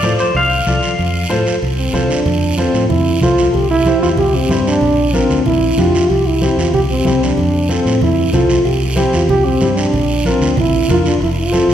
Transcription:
Already playing: D5
0.02 A2 F4 A4 C5, high conga, short guiro
0.19 C5, short guiro
0.34 C2 F5, high conga, long guiro
0.67 C2 F4 A4 D5, high conga, short guiro
0.83 short guiro
0.98 F2, high conga, long guiro
1.29 A2 F4 A4 C5, high conga, short guiro
1.46 short guiro
1.62 C2, high conga, long guiro
1.78 C4
1.93 C2 F4 A4 C5, high conga, low conga, short guiro
2.08 D4, short guiro
2.25 F2, high conga, low conga, long guiro
2.57 C4 F4 A4 C5, high conga, short guiro
2.74 A2, short guiro
2.89 F2 E4, high conga, low conga, long guiro
3.21 C2 F4 A4 C5, high conga, low conga, short guiro
3.38 short guiro
3.51 C2 G4 A4, high conga, low conga, long guiro
3.71 E4
3.85 E4 G4 C5, high conga, short guiro
4.02 E2 F4, short guiro
4.17 C2 G4, high conga, low conga, long guiro
4.35 C4
4.49 G2 E4 G4 C5, high conga, low conga, short guiro
4.67 D4, short guiro
4.81 A#1, high conga, low conga, long guiro
5.13 C4 D4 F4 A#4, high conga, short guiro
5.29 D2, short guiro
5.46 A#1 E4, high conga, low conga, long guiro
5.78 F2 D4 F4 G4, high conga, low conga, short guiro
5.95 short guiro
6.10 C2 G4, high conga, long guiro
6.27 E4
6.41 C4 E4 G4, high conga, short guiro
6.57 E2 F4, short guiro
6.74 C2 G4, high conga, low conga, long guiro
6.90 C4
7.05 C2 C4 E4 G4, high conga, low conga, short guiro
7.23 D4, short guiro
7.38 F2, high conga, low conga, long guiro
7.69 C4 F4 A4, high conga, short guiro
7.86 A2, short guiro
8.01 F2 E4, high conga, low conga, long guiro
8.33 C2 C4 F4 A4, high conga, low conga, short guiro
8.50 short guiro
8.64 C2 G4, high conga, long guiro
8.96 C4 E4 G4, high conga, short guiro
9.13 E2 F4, short guiro
9.29 C2 G4, high conga, low conga, long guiro
9.46 C4
9.61 G2 C4 E4 G4, high conga, short guiro
9.77 D4, short guiro
9.93 A#1, high conga, low conga, long guiro
10.25 C4 D4 F4 A#4, high conga, short guiro
10.40 D2, short guiro
10.56 A#1 E4, high conga, low conga, long guiro
10.88 F2 D4 F4 A#4, high conga, low conga, short guiro
11.06 D4, short guiro
11.20 F1 E4, high conga, long guiro
11.39 F4
11.52 C4 F4 A4, high conga, short guiro
11.68 A1, short guiro

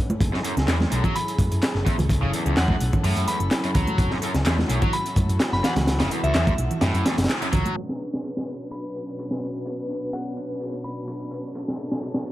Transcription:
Already playing: D3 B3 C#4
0.10 closed hi-hat, high conga
0.20 F#1 F#3 C#4 E4 G#4 A4, kick, closed hi-hat
0.33 F#2, snare
0.44 F#2, closed hi-hat
0.57 C#2, snare, closed hi-hat
0.68 E2, snare, clap, closed hi-hat
0.80 snare, high conga
0.92 B1 F#2, closed hi-hat
1.04 F#3, kick, closed hi-hat, low conga
1.15 B5, closed hi-hat
1.28 closed hi-hat
1.39 F#2, kick, closed hi-hat, high conga
1.52 F#2, closed hi-hat
1.62 snare, clap, closed hi-hat
1.75 F#1, snare
1.86 E2, kick, closed hi-hat
1.98 C#2, closed hi-hat, high conga, low conga
2.09 kick, closed hi-hat
2.22 F#1 C#3
2.33 E2, closed hi-hat
2.46 C#2 E2, closed hi-hat
2.57 E2 F#2 F#5, snare, clap, closed hi-hat
2.68 F#2, kick, high conga
2.80 B1, closed hi-hat
2.93 kick, closed hi-hat, low conga
3.04 F#2 A2, closed hi-hat, open hi-hat
3.17 F#2, closed hi-hat
3.28 E2 B5, closed hi-hat, high conga
3.40 F#1, closed hi-hat
3.51 snare, clap, closed hi-hat
3.64 F#2, closed hi-hat
3.75 C#2 F#3, kick, closed hi-hat, low conga
3.87 closed hi-hat, high conga
3.98 F#1 F#4, kick, closed hi-hat
4.11 F#2, snare
4.22 F#2, closed hi-hat
4.34 C#2, snare, closed hi-hat
4.45 E2, snare, clap, closed hi-hat
4.58 snare, high conga
4.69 B1 F#2, closed hi-hat
4.82 F#3, kick, closed hi-hat, low conga
4.93 B5, closed hi-hat
5.06 closed hi-hat
5.16 F#2, kick, closed hi-hat, high conga
5.29 F#2, closed hi-hat
5.40 snare, clap, closed hi-hat
5.53 F#1 B5, snare
5.64 E2 F#5, snare, closed hi-hat
5.76 C#2, snare, closed hi-hat, high conga, low conga
5.87 snare, closed hi-hat
6.00 F#1 C#3, snare, closed hi-hat
6.11 E2, closed hi-hat
6.23 C#2 E2 E5, closed hi-hat
6.34 E2 F#2 E5, snare, clap, closed hi-hat
6.47 F#2, kick, closed hi-hat, high conga
6.58 B1, closed hi-hat
6.71 closed hi-hat, low conga
6.81 F#2 A2, snare, closed hi-hat
6.94 F#2, closed hi-hat
7.06 E2, snare, closed hi-hat, high conga
7.18 F#1, snare, closed hi-hat
7.24 snare, closed hi-hat
7.29 snare, clap, closed hi-hat
7.42 F#2, closed hi-hat
7.53 C#2 F#3, kick, closed hi-hat, low conga
7.65 closed hi-hat, high conga
7.77 B2 F#3 C#4 D4 B4, closed hi-hat
7.89 snare
8.00 closed hi-hat
8.13 snare
8.24 closed hi-hat
8.37 snare
8.47 closed hi-hat
8.71 B5, closed hi-hat
8.84 closed hi-hat
8.95 closed hi-hat
9.08 closed hi-hat
9.19 closed hi-hat
9.31 snare
9.43 closed hi-hat
9.54 closed hi-hat
9.65 closed hi-hat
9.90 closed hi-hat
10.13 F#5, closed hi-hat
10.37 closed hi-hat
10.60 open hi-hat
10.73 closed hi-hat
10.84 B5, closed hi-hat
11.07 closed hi-hat
11.19 closed hi-hat
11.31 closed hi-hat
11.55 A4, closed hi-hat
11.68 snare
11.78 closed hi-hat
11.91 snare
12.02 closed hi-hat
12.14 snare
12.26 closed hi-hat

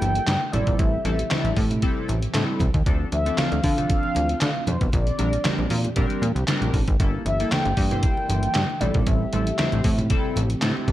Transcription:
Already playing: E3 G3 A#3 E4 A4 G5
0.01 G1, closed hi-hat, high conga
0.15 closed hi-hat
0.27 G2, snare, clap, closed hi-hat, muted conga
0.52 A1 C3 G3 A3 C4 E4 G4 A4 D5, closed hi-hat, high conga, low conga
0.67 A#1, kick, closed hi-hat
0.78 A1 E5, kick, closed hi-hat
1.05 A1 G3 C4 E4 A4, closed hi-hat, high conga
1.19 closed hi-hat
1.30 G3 C4 E4 A4, snare, clap, closed hi-hat, high conga
1.44 A1, closed hi-hat, high conga
1.56 A2, kick, open hi-hat, high conga
1.70 closed hi-hat, low conga
1.82 G3 C4 E4 A4, kick, closed hi-hat, muted conga
2.08 A1, closed hi-hat, high conga
2.22 closed hi-hat
2.34 A2 G3 C4 E4 A4, snare, clap, closed hi-hat
2.60 C2, kick, closed hi-hat, high conga, low conga
2.74 D#2, kick, closed hi-hat
2.86 D2 D3 F3 C4 D4 F4 A4, kick, closed hi-hat
3.12 D2 E5, closed hi-hat, high conga
3.26 F3 C4 D4 A4, closed hi-hat
3.38 F5, snare, clap, closed hi-hat, muted conga, high conga
3.52 D2, closed hi-hat, muted conga, high conga
3.63 D3, kick, open hi-hat, high conga
3.77 F3 C4 D4 A4, closed hi-hat, low conga
3.89 F5, kick, closed hi-hat, muted conga
4.03 muted conga
4.15 D2, closed hi-hat, high conga
4.29 closed hi-hat
4.41 D3, snare, clap, closed hi-hat, muted conga
4.56 muted conga
4.67 F2 C5, closed hi-hat, high conga, low conga
4.81 B1, kick, closed hi-hat
4.92 A#1 D3 G4 D5, kick, closed hi-hat, muted conga
5.07 closed hi-hat
5.18 A#1 G3 C4 D4 A#4, closed hi-hat, high conga
5.33 closed hi-hat
5.44 G3 C4 D4 A#4, snare, clap, closed hi-hat, muted conga, high conga
5.58 A#1, muted conga, high conga
5.70 A#2, open hi-hat, high conga
5.84 closed hi-hat, low conga
5.96 A#1 G3 C4 D4 A#4, kick, closed hi-hat, muted conga
6.10 closed hi-hat, muted conga
6.22 A#2, closed hi-hat, high conga
6.35 C2, closed hi-hat
6.48 G3 C4 D4 A#4, snare, clap, closed hi-hat, muted conga
6.62 A#1, closed hi-hat, muted conga
6.74 A1, kick, open hi-hat, high conga, low conga
6.88 G#1, kick, closed hi-hat
7.00 G1 E3 G3 A#3 E4 A4, kick, closed hi-hat
7.26 G1 E5, closed hi-hat, high conga
7.40 G3 A#3 E4 A4, closed hi-hat
7.51 G5, snare, clap, closed hi-hat, high conga
7.65 G1, closed hi-hat, high conga
7.77 G2, kick, open hi-hat, high conga
7.91 G3 A#3 E4 C5, closed hi-hat, low conga
8.02 G5, kick, closed hi-hat
8.17 muted conga
8.29 G1, closed hi-hat, high conga
8.43 closed hi-hat
8.54 G2, snare, clap, closed hi-hat
8.70 muted conga
8.80 A1 C3 G3 A3 C4 E4 G4 A4 D5, closed hi-hat, high conga, low conga
8.94 A#1, kick, closed hi-hat
9.07 A1 E5, kick, closed hi-hat, muted conga
9.33 A1 G3 C4 E4 A4, closed hi-hat, high conga
9.47 closed hi-hat
9.58 G3 C4 E4 C5, snare, clap, closed hi-hat, muted conga, high conga
9.72 A1, closed hi-hat, muted conga, high conga
9.84 A2, kick, open hi-hat, high conga
9.98 closed hi-hat, low conga
10.10 G3 C4 E4 A4, kick, closed hi-hat
10.36 A1, closed hi-hat, high conga
10.50 closed hi-hat
10.62 A2 G3 C4 E4 A4, snare, clap, closed hi-hat
10.77 muted conga
10.88 C2, kick, closed hi-hat, high conga, low conga

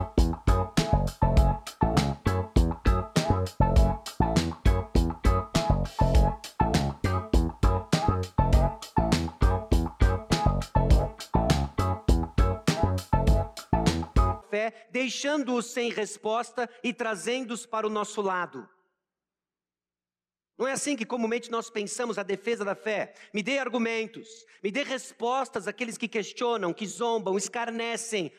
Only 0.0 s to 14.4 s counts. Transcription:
0.03 muted clean electric guitar stroke
0.17 E2, muted clean electric guitar stroke, kick, closed hi-hat
0.33 muted clean electric guitar stroke
0.47 F#2 A3 E4 G#4, kick, closed hi-hat
0.63 muted clean electric guitar stroke
0.77 A3 E4 G#4, muted slap bass stroke, snare, clap, closed hi-hat
0.92 F#1
1.07 muted clean electric guitar stroke, closed hi-hat
1.22 F1 A3 E4 A4
1.37 F#1 A3 E4 G#4, kick, closed hi-hat
1.52 muted clean electric guitar stroke
1.67 muted clean electric guitar stroke, closed hi-hat
1.81 A1 A3 E4 A4
1.97 C#2, snare, clap, closed hi-hat
2.11 muted clean electric guitar stroke
2.26 F#2 A3 E4 G#4, closed hi-hat
2.41 muted clean electric guitar stroke
2.56 E2, muted clean electric guitar stroke, kick, closed hi-hat
2.71 muted clean electric guitar stroke
2.85 F#2 A3 E4 G#4, kick, closed hi-hat
3.01 muted clean electric guitar stroke
3.16 A3 E4 G#4, snare, clap, closed hi-hat
3.30 F#2
3.46 muted clean electric guitar stroke, closed hi-hat
3.60 F1 A3 E4 A4
3.76 F#1 A3 E4 G#4, kick, closed hi-hat
3.92 muted clean electric guitar stroke
4.06 muted clean electric guitar stroke, closed hi-hat
4.20 A1 A3 E4 A4
4.35 E2, snare, clap, closed hi-hat
4.51 muted clean electric guitar stroke
4.66 F#2 A3 E4 G#4, kick, closed hi-hat
4.81 muted clean electric guitar stroke
4.95 E2, muted clean electric guitar stroke, kick, closed hi-hat
5.10 muted clean electric guitar stroke
5.24 F#2 A3 E4 G#4, kick, closed hi-hat
5.40 muted clean electric guitar stroke
5.54 A3 E4 G#4, muted slap bass stroke, snare, clap, closed hi-hat
5.69 F#1
5.85 muted clean electric guitar stroke, open hi-hat
5.99 F1 A3 E4 A4
6.14 F#1 A3 E4 G#4, kick, closed hi-hat
6.29 muted clean electric guitar stroke
6.44 muted clean electric guitar stroke, closed hi-hat
6.60 A1 A3 E4 A4
6.75 C#2, snare, clap, closed hi-hat
6.90 muted clean electric guitar stroke
7.04 F#2 A3 E4 G#4, closed hi-hat
7.19 muted clean electric guitar stroke
7.33 E2, muted clean electric guitar stroke, kick, closed hi-hat
7.49 muted clean electric guitar stroke
7.63 F#2 A3 E4 G#4, kick, closed hi-hat
7.78 muted clean electric guitar stroke
7.92 A3 E4 G#4, snare, clap, closed hi-hat
8.08 F#2
8.23 muted clean electric guitar stroke, closed hi-hat
8.38 F1 A3 E4 A4
8.53 F#1 A3 E4 G#4, kick, closed hi-hat
8.68 muted clean electric guitar stroke
8.82 muted clean electric guitar stroke, closed hi-hat
8.97 A1 A3 E4 A4
9.12 E2, snare, clap, closed hi-hat
9.28 muted clean electric guitar stroke
9.41 F#2 A3 E4 G#4, kick, closed hi-hat
9.57 muted clean electric guitar stroke
9.71 E2, muted clean electric guitar stroke, kick, closed hi-hat
9.86 muted clean electric guitar stroke
10.00 F#2 A3 E4 G#4, kick, closed hi-hat
10.16 muted clean electric guitar stroke
10.30 A3 E4 G#4, muted slap bass stroke, snare, clap, closed hi-hat
10.45 F#1
10.61 muted clean electric guitar stroke, closed hi-hat
10.75 F1 A3 E4 A4
10.90 F#1 A3 E4 G#4, kick, closed hi-hat
11.04 muted clean electric guitar stroke
11.19 muted clean electric guitar stroke, closed hi-hat
11.34 A1 A3 E4 A4
11.50 C#2, snare, clap, closed hi-hat
11.64 muted clean electric guitar stroke
11.78 F#2 A3 E4 G#4, closed hi-hat
11.93 muted clean electric guitar stroke
12.08 E2, muted clean electric guitar stroke, kick, closed hi-hat
12.23 muted clean electric guitar stroke
12.38 F#2 A3 E4 G#4, kick, closed hi-hat
12.53 muted clean electric guitar stroke
12.67 A3 E4 G#4, snare, clap, closed hi-hat
12.83 F#2
12.98 muted clean electric guitar stroke, closed hi-hat
13.13 F1 A3 E4 A4
13.27 F#1 A3 E4 G#4, kick, closed hi-hat
13.43 muted clean electric guitar stroke
13.57 muted clean electric guitar stroke, closed hi-hat
13.72 A1 A3 E4 A4
13.87 E2, snare, clap, closed hi-hat
14.03 muted clean electric guitar stroke
14.16 F#2 A3 E4 G#4, kick, closed hi-hat
14.32 muted clean electric guitar stroke

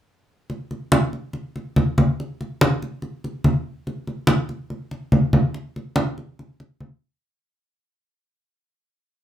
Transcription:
0.50 high conga
0.71 high conga
0.92 high conga
1.13 high conga
1.33 high conga
1.56 high conga
1.76 high conga
1.98 high conga
2.20 high conga
2.41 high conga
2.61 high conga
2.82 high conga
3.02 high conga
3.24 high conga
3.44 high conga
3.87 high conga
4.07 high conga
4.27 high conga
4.49 high conga
4.70 high conga
4.91 high conga
5.12 high conga
5.33 high conga
5.54 high conga
5.76 high conga
5.96 high conga
6.18 high conga
6.39 high conga
6.60 high conga
6.80 high conga

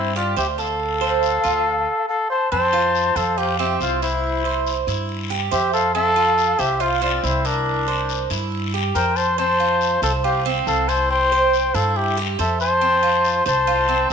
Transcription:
Already playing: G2 C4 E4 C5
0.16 F4 G4 D5
0.36 D2 G4 C5 E5, short guiro
0.58 A4 F5, short guiro
0.80 long guiro
1.01 C5
1.23 short guiro
1.44 D2 F4, short guiro
2.09 A4 F5
2.30 C5 A5
2.51 F2 C4 C5 A5, long guiro
2.73 F4
2.95 short guiro
3.16 F2 A4 C5 F5, short guiro
3.37 F4 G4 C5, long guiro
3.58 C4 G4 E5
3.80 C2 F4 C5, short guiro
4.01 E4 C5, short guiro
4.24 long guiro
4.45 C5
4.67 short guiro
4.87 G2 E4, short guiro
5.09 long guiro
5.30 G4
5.51 F2 G4 C5 E5, short guiro
5.73 A4 F5, short guiro
5.95 C4 A4 F5, long guiro
6.16 F4
6.38 short guiro
6.59 C2 G4 C5 E5, short guiro
6.80 F4 C5, long guiro
7.02 C4 F4 D5
7.23 C2 E4 C5, short guiro
7.45 D4 E4 A#4, short guiro
7.66 long guiro
7.88 C5
8.09 short guiro
8.30 G2 E4, short guiro
8.52 long guiro
8.74 G4
8.95 F2 A#4 C5 G5, short guiro
9.16 C5 A5, short guiro
9.38 C4 C5 A5, long guiro
9.60 F4
9.81 short guiro
10.02 C2 A4 C5 F5, short guiro
10.23 F4 G4 C5, long guiro
10.46 C4
10.67 C2 A4 F5, short guiro
10.88 E4 C5 A5, short guiro
11.09 C5 G5, long guiro
11.32 C5
11.53 short guiro
11.74 G2 E4 A4 F5, short guiro
11.96 G4 E5, long guiro
12.17 G4
12.39 F2 A4 C5 E5, short guiro
12.60 C5 A5, short guiro
12.81 C4, long guiro
13.03 F4
13.25 short guiro
13.46 C2 C5 A5, short guiro
13.67 F4, long guiro
13.89 C4

